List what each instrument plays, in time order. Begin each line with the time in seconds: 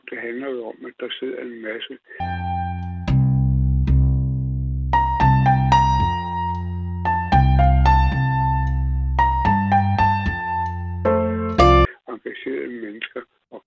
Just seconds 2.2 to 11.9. Already playing: upright bass F2, grand piano G5
3.07 upright bass C2
3.87 upright bass C2
4.93 grand piano A#5
5.20 upright bass C2, grand piano A5
5.46 grand piano G5
5.72 grand piano A#5
6.00 upright bass F2
7.05 grand piano A5
7.32 upright bass C2, grand piano G5
7.59 grand piano F5
7.86 grand piano A5
8.12 upright bass C2
9.19 grand piano A#5
9.45 upright bass G2, grand piano A5
9.72 grand piano G5
9.99 upright bass G2, grand piano A5
10.26 upright bass F2
11.05 grand piano A3 A4 C5
11.58 upright bass C2, grand piano F3 F4 F5, cuban tres D5